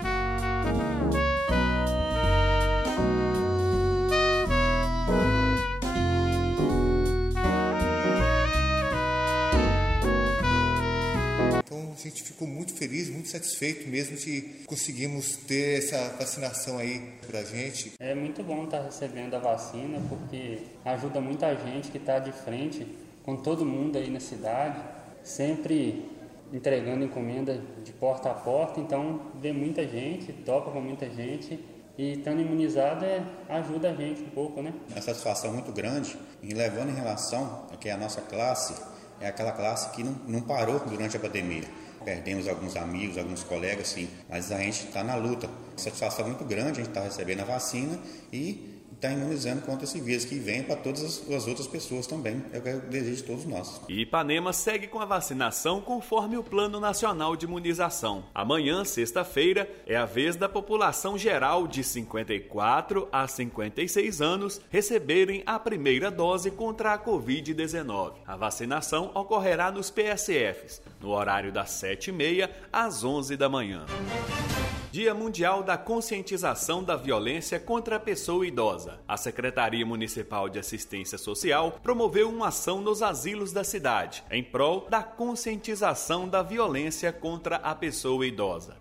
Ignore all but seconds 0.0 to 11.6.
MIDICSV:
0, 0, Header, 1, 7, 480
1, 0, Start_track
1, 0, Key_signature, 5, "major"
1, 0, Tempo, 370828
1, 22, Time_signature, 4, 2, 24, 8
1, 15027, End_track
2, 0, Start_track
2, 0, Title_t, "Trumpet"
2, 0, Program_c, 0, 56
2, 47, Note_on_c, 0, 66, 80
2, 482, Note_off_c, 0, 66, 0
2, 533, Note_on_c, 0, 66, 77
2, 814, Note_off_c, 0, 66, 0
2, 840, Note_on_c, 0, 63, 63
2, 908, Note_off_c, 0, 63, 0
2, 1019, Note_on_c, 0, 63, 65
2, 1447, Note_off_c, 0, 63, 0
2, 1470, Note_on_c, 0, 73, 92
2, 1911, Note_off_c, 0, 73, 0
2, 1957, Note_on_c, 0, 71, 85
2, 2395, Note_off_c, 0, 71, 0
2, 2791, Note_on_c, 0, 70, 89
2, 3732, Note_on_c, 0, 63, 73
2, 3751, Note_off_c, 0, 70, 0
2, 4672, Note_off_c, 0, 63, 0
2, 5326, Note_on_c, 0, 75, 106
2, 5757, Note_off_c, 0, 75, 0
2, 5822, Note_on_c, 0, 73, 92
2, 6246, Note_off_c, 0, 73, 0
2, 6611, Note_on_c, 0, 71, 90
2, 7500, Note_off_c, 0, 71, 0
2, 7572, Note_on_c, 0, 65, 71
2, 8461, Note_off_c, 0, 65, 0
2, 9520, Note_on_c, 0, 66, 88
2, 9999, Note_on_c, 0, 70, 86
2, 10019, Note_off_c, 0, 66, 0
2, 10621, Note_on_c, 0, 73, 97
2, 10641, Note_off_c, 0, 70, 0
2, 10947, Note_on_c, 0, 75, 98
2, 10966, Note_off_c, 0, 73, 0
2, 11416, Note_on_c, 0, 73, 87
2, 11435, Note_off_c, 0, 75, 0
2, 11565, Note_on_c, 0, 71, 100
2, 11585, Note_off_c, 0, 73, 0
2, 12377, Note_on_c, 0, 69, 92
2, 12396, Note_off_c, 0, 71, 0
2, 13008, Note_on_c, 0, 73, 94
2, 13027, Note_off_c, 0, 69, 0
2, 13475, Note_off_c, 0, 73, 0
2, 13495, Note_on_c, 0, 71, 102
2, 13977, Note_on_c, 0, 70, 94
2, 13996, Note_off_c, 0, 71, 0
2, 14445, Note_on_c, 0, 68, 88
2, 14465, Note_off_c, 0, 70, 0
2, 14915, Note_off_c, 0, 68, 0
2, 14924, Note_on_c, 0, 66, 85
2, 15027, Note_off_c, 0, 66, 0
2, 15027, End_track
3, 0, Start_track
3, 0, Title_t, "Tenor saxophone"
3, 0, Program_c, 1, 66
3, 29, Note_on_c, 1, 58, 68
3, 1731, Note_off_c, 1, 58, 0
3, 1916, Note_on_c, 1, 63, 99
3, 3844, Note_on_c, 1, 66, 99
3, 3863, Note_off_c, 1, 63, 0
3, 5754, Note_on_c, 1, 64, 103
3, 5774, Note_off_c, 1, 66, 0
3, 7376, Note_off_c, 1, 64, 0
3, 7697, Note_on_c, 1, 65, 100
3, 8662, Note_on_c, 1, 66, 92
3, 8682, Note_off_c, 1, 65, 0
3, 9458, Note_off_c, 1, 66, 0
3, 9629, Note_on_c, 1, 63, 99
3, 11494, Note_off_c, 1, 63, 0
3, 11537, Note_on_c, 1, 63, 95
3, 13101, Note_off_c, 1, 63, 0
3, 13440, Note_on_c, 1, 64, 95
3, 15027, Note_off_c, 1, 64, 0
3, 15027, End_track
4, 0, Start_track
4, 0, Title_t, "Grand piano"
4, 0, Program_c, 2, 0
4, 821, Note_on_c, 2, 52, 43
4, 822, Note_on_c, 2, 56, 50
4, 826, Note_on_c, 2, 58, 45
4, 830, Note_on_c, 2, 61, 57
4, 1268, Note_off_c, 2, 52, 0
4, 1269, Note_off_c, 2, 56, 0
4, 1271, Note_off_c, 2, 58, 0
4, 1273, Note_off_c, 2, 61, 0
4, 1297, Note_on_c, 2, 56, 64
4, 1301, Note_on_c, 2, 52, 69
4, 1301, Note_on_c, 2, 58, 61
4, 1301, Note_on_c, 2, 61, 70
4, 1444, Note_off_c, 2, 56, 0
4, 1446, Note_off_c, 2, 52, 0
4, 1446, Note_off_c, 2, 58, 0
4, 1446, Note_off_c, 2, 61, 0
4, 1947, Note_on_c, 2, 54, 58
4, 1947, Note_on_c, 2, 61, 52
4, 1947, Note_on_c, 2, 63, 66
4, 1954, Note_on_c, 2, 59, 55
4, 2677, Note_off_c, 2, 54, 0
4, 2677, Note_off_c, 2, 61, 0
4, 2677, Note_off_c, 2, 63, 0
4, 2680, Note_off_c, 2, 59, 0
4, 3847, Note_on_c, 2, 54, 50
4, 3852, Note_on_c, 2, 57, 55
4, 3855, Note_on_c, 2, 63, 54
4, 3856, Note_on_c, 2, 59, 50
4, 3862, Note_on_c, 2, 61, 48
4, 5192, Note_off_c, 2, 54, 0
4, 5195, Note_off_c, 2, 57, 0
4, 5197, Note_off_c, 2, 59, 0
4, 5197, Note_off_c, 2, 63, 0
4, 5200, Note_off_c, 2, 61, 0
4, 6566, Note_on_c, 2, 54, 67
4, 6576, Note_on_c, 2, 58, 60
4, 6576, Note_on_c, 2, 63, 64
4, 6579, Note_on_c, 2, 59, 62
4, 6580, Note_on_c, 2, 68, 72
4, 6714, Note_off_c, 2, 54, 0
4, 6719, Note_off_c, 2, 58, 0
4, 6719, Note_off_c, 2, 63, 0
4, 6721, Note_off_c, 2, 59, 0
4, 6721, Note_off_c, 2, 68, 0
4, 8508, Note_on_c, 2, 56, 55
4, 8514, Note_on_c, 2, 50, 63
4, 8518, Note_on_c, 2, 61, 57
4, 8520, Note_on_c, 2, 59, 55
4, 8520, Note_on_c, 2, 66, 62
4, 9111, Note_off_c, 2, 56, 0
4, 9114, Note_off_c, 2, 50, 0
4, 9115, Note_off_c, 2, 61, 0
4, 9117, Note_off_c, 2, 59, 0
4, 9117, Note_off_c, 2, 66, 0
4, 9630, Note_on_c, 2, 51, 53
4, 9637, Note_on_c, 2, 54, 60
4, 9638, Note_on_c, 2, 66, 63
4, 9644, Note_on_c, 2, 58, 57
4, 9647, Note_on_c, 2, 61, 54
4, 10359, Note_off_c, 2, 51, 0
4, 10363, Note_off_c, 2, 54, 0
4, 10363, Note_off_c, 2, 66, 0
4, 10366, Note_off_c, 2, 58, 0
4, 10368, Note_off_c, 2, 61, 0
4, 10399, Note_on_c, 2, 54, 52
4, 10400, Note_on_c, 2, 51, 64
4, 10402, Note_on_c, 2, 61, 59
4, 10403, Note_on_c, 2, 58, 52
4, 10409, Note_on_c, 2, 66, 63
4, 10554, Note_off_c, 2, 51, 0
4, 10554, Note_off_c, 2, 54, 0
4, 10555, Note_off_c, 2, 61, 0
4, 10556, Note_off_c, 2, 58, 0
4, 10558, Note_off_c, 2, 66, 0
4, 12329, Note_on_c, 2, 51, 62
4, 12331, Note_on_c, 2, 57, 56
4, 12331, Note_on_c, 2, 59, 56
4, 12331, Note_on_c, 2, 61, 61
4, 12333, Note_on_c, 2, 66, 62
4, 12480, Note_off_c, 2, 51, 0
4, 12481, Note_off_c, 2, 57, 0
4, 12481, Note_off_c, 2, 59, 0
4, 12481, Note_off_c, 2, 61, 0
4, 12482, Note_off_c, 2, 66, 0
4, 12969, Note_on_c, 2, 57, 59
4, 12972, Note_on_c, 2, 59, 51
4, 12976, Note_on_c, 2, 51, 55
4, 12983, Note_on_c, 2, 61, 53
4, 12983, Note_on_c, 2, 66, 68
4, 13262, Note_off_c, 2, 57, 0
4, 13264, Note_off_c, 2, 59, 0
4, 13266, Note_off_c, 2, 51, 0
4, 13269, Note_off_c, 2, 61, 0
4, 13269, Note_off_c, 2, 66, 0
4, 14730, Note_on_c, 2, 52, 64
4, 14732, Note_on_c, 2, 56, 70
4, 14739, Note_on_c, 2, 59, 63
4, 14742, Note_on_c, 2, 66, 78
4, 14742, Note_on_c, 2, 75, 60
4, 15027, Note_off_c, 2, 52, 0
4, 15027, Note_off_c, 2, 56, 0
4, 15027, Note_off_c, 2, 59, 0
4, 15027, Note_off_c, 2, 66, 0
4, 15027, Note_off_c, 2, 75, 0
4, 15027, End_track
5, 0, Start_track
5, 0, Title_t, "Upright bass"
5, 0, Program_c, 3, 32
5, 25, Note_on_c, 3, 30, 70
5, 935, Note_off_c, 3, 30, 0
5, 978, Note_on_c, 3, 37, 82
5, 1725, Note_off_c, 3, 37, 0
5, 1930, Note_on_c, 3, 35, 82
5, 2529, Note_off_c, 3, 35, 0
5, 2569, Note_on_c, 3, 39, 57
5, 2709, Note_off_c, 3, 39, 0
5, 2717, Note_on_c, 3, 34, 62
5, 2876, Note_off_c, 3, 34, 0
5, 2889, Note_on_c, 3, 30, 81
5, 3639, Note_off_c, 3, 30, 0
5, 3858, Note_on_c, 3, 35, 78
5, 4303, Note_off_c, 3, 35, 0
5, 4344, Note_on_c, 3, 42, 74
5, 4786, Note_off_c, 3, 42, 0
5, 4825, Note_on_c, 3, 30, 88
5, 5731, Note_off_c, 3, 30, 0
5, 5782, Note_on_c, 3, 28, 81
5, 6689, Note_off_c, 3, 28, 0
5, 6746, Note_on_c, 3, 32, 89
5, 7187, Note_off_c, 3, 32, 0
5, 7227, Note_on_c, 3, 30, 62
5, 7667, Note_off_c, 3, 30, 0
5, 7709, Note_on_c, 3, 29, 84
5, 8449, Note_off_c, 3, 29, 0
5, 8670, Note_on_c, 3, 28, 80
5, 9576, Note_off_c, 3, 28, 0
5, 9622, Note_on_c, 3, 39, 70
5, 10067, Note_off_c, 3, 39, 0
5, 10105, Note_on_c, 3, 40, 73
5, 10549, Note_off_c, 3, 40, 0
5, 10588, Note_on_c, 3, 34, 86
5, 11030, Note_off_c, 3, 34, 0
5, 11056, Note_on_c, 3, 36, 61
5, 11505, Note_off_c, 3, 36, 0
5, 11532, Note_on_c, 3, 35, 74
5, 12283, Note_off_c, 3, 35, 0
5, 12484, Note_on_c, 3, 30, 80
5, 13405, Note_off_c, 3, 30, 0
5, 13464, Note_on_c, 3, 28, 86
5, 14376, Note_off_c, 3, 28, 0
5, 14423, Note_on_c, 3, 35, 88
5, 15027, Note_off_c, 3, 35, 0
5, 15027, End_track
6, 0, Start_track
6, 0, Title_t, "Muted upright bass strokes"
6, 1764, Note_on_c, 9, 29, 33
6, 1894, Note_off_c, 9, 29, 0
6, 3692, Note_on_c, 9, 29, 38
6, 3821, Note_off_c, 9, 29, 0
6, 8526, Note_on_c, 9, 29, 42
6, 8655, Note_off_c, 9, 29, 0
6, 12332, Note_on_c, 9, 29, 39
6, 12461, Note_off_c, 9, 29, 0
6, 15027, End_track
7, 0, Start_track
7, 0, Title_t, "Drums"
7, 21, Note_on_c, 9, 46, 41
7, 151, Note_off_c, 9, 46, 0
7, 494, Note_on_c, 9, 42, 51
7, 623, Note_off_c, 9, 42, 0
7, 808, Note_on_c, 9, 46, 36
7, 938, Note_off_c, 9, 46, 0
7, 963, Note_on_c, 9, 46, 41
7, 1092, Note_off_c, 9, 46, 0
7, 1445, Note_on_c, 9, 42, 50
7, 1574, Note_off_c, 9, 42, 0
7, 1767, Note_on_c, 9, 46, 35
7, 1897, Note_off_c, 9, 46, 0
7, 1929, Note_on_c, 9, 46, 44
7, 2058, Note_off_c, 9, 46, 0
7, 2415, Note_on_c, 9, 42, 54
7, 2544, Note_off_c, 9, 42, 0
7, 2725, Note_on_c, 9, 46, 41
7, 2855, Note_off_c, 9, 46, 0
7, 2892, Note_on_c, 9, 46, 44
7, 3022, Note_off_c, 9, 46, 0
7, 3371, Note_on_c, 9, 42, 52
7, 3500, Note_off_c, 9, 42, 0
7, 3687, Note_on_c, 9, 51, 65
7, 3693, Note_on_c, 9, 38, 70
7, 3816, Note_off_c, 9, 51, 0
7, 3823, Note_off_c, 9, 38, 0
7, 4328, Note_on_c, 9, 42, 50
7, 4458, Note_off_c, 9, 42, 0
7, 4641, Note_on_c, 9, 46, 43
7, 4771, Note_off_c, 9, 46, 0
7, 4804, Note_on_c, 9, 46, 39
7, 4933, Note_off_c, 9, 46, 0
7, 5288, Note_on_c, 9, 42, 51
7, 5417, Note_off_c, 9, 42, 0
7, 5602, Note_on_c, 9, 46, 41
7, 5732, Note_off_c, 9, 46, 0
7, 5764, Note_on_c, 9, 46, 44
7, 5894, Note_off_c, 9, 46, 0
7, 6249, Note_on_c, 9, 42, 50
7, 6379, Note_off_c, 9, 42, 0
7, 6568, Note_on_c, 9, 46, 42
7, 6698, Note_off_c, 9, 46, 0
7, 6723, Note_on_c, 9, 46, 42
7, 6853, Note_off_c, 9, 46, 0
7, 7206, Note_on_c, 9, 42, 49
7, 7335, Note_off_c, 9, 42, 0
7, 7531, Note_on_c, 9, 51, 70
7, 7538, Note_on_c, 9, 38, 79
7, 7661, Note_off_c, 9, 51, 0
7, 7667, Note_off_c, 9, 38, 0
7, 8183, Note_on_c, 9, 42, 44
7, 8312, Note_off_c, 9, 42, 0
7, 8503, Note_on_c, 9, 46, 42
7, 8632, Note_off_c, 9, 46, 0
7, 8665, Note_on_c, 9, 46, 48
7, 8795, Note_off_c, 9, 46, 0
7, 9131, Note_on_c, 9, 42, 51
7, 9261, Note_off_c, 9, 42, 0
7, 9459, Note_on_c, 9, 46, 40
7, 9588, Note_off_c, 9, 46, 0
7, 9626, Note_on_c, 9, 46, 43
7, 9756, Note_off_c, 9, 46, 0
7, 10091, Note_on_c, 9, 42, 49
7, 10220, Note_off_c, 9, 42, 0
7, 10563, Note_on_c, 9, 46, 43
7, 10692, Note_off_c, 9, 46, 0
7, 11041, Note_on_c, 9, 42, 55
7, 11171, Note_off_c, 9, 42, 0
7, 11355, Note_on_c, 9, 46, 39
7, 11485, Note_off_c, 9, 46, 0
7, 11522, Note_on_c, 9, 46, 39
7, 11651, Note_off_c, 9, 46, 0
7, 12000, Note_on_c, 9, 42, 52
7, 12129, Note_off_c, 9, 42, 0
7, 12323, Note_on_c, 9, 49, 87
7, 12327, Note_on_c, 9, 36, 87
7, 12452, Note_off_c, 9, 49, 0
7, 12457, Note_off_c, 9, 36, 0
7, 12812, Note_on_c, 9, 36, 56
7, 12941, Note_off_c, 9, 36, 0
7, 12965, Note_on_c, 9, 42, 48
7, 13095, Note_off_c, 9, 42, 0
7, 13284, Note_on_c, 9, 46, 43
7, 13413, Note_off_c, 9, 46, 0
7, 13447, Note_on_c, 9, 46, 42
7, 13576, Note_off_c, 9, 46, 0
7, 13930, Note_on_c, 9, 42, 52
7, 14060, Note_off_c, 9, 42, 0
7, 14256, Note_on_c, 9, 46, 46
7, 14386, Note_off_c, 9, 46, 0
7, 14417, Note_on_c, 9, 46, 45
7, 14546, Note_off_c, 9, 46, 0
7, 14896, Note_on_c, 9, 42, 52
7, 15025, Note_off_c, 9, 42, 0
7, 15027, End_track
0, 0, End_of_file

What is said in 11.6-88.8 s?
Então a gente ficou muito feliz, muito satisfeito mesmo de conseguirmos ter essa vacinação aí para a gente. É muito bom estar recebendo a vacina porque ajuda muita gente que está de frente com todo mundo aí na cidade, sempre entregando encomenda de porta a porta, então vê muita gente, toca com muita gente e estando imunizado é, ajuda a gente um pouco, né? Uma satisfação muito grande levando em relação a que a nossa classe é aquela classe que não, não parou durante a pandemia. Perdemos alguns amigos, alguns colegas, sim, mas a gente está na luta. Satisfação muito grande, a gente está recebendo a vacina e está imunizando contra esse vírus que vem para todas as, as, outras pessoas também. É o que eu desejo de todos nós. E Ipanema segue com a vacinação conforme o Plano Nacional de Imunização. Amanhã, sexta-feira, é a vez da população geral de 54 a 56 anos receberem a primeira dose contra a Covid-19. A vacinação ocorrerá nos PSFs, no horário das 7h30 às 11 da manhã. Dia Mundial da Conscientização da Violência contra a Pessoa Idosa. A Secretaria Municipal de Assistência Social promoveu uma ação nos asilos da cidade, em prol da conscientização da violência contra a pessoa idosa.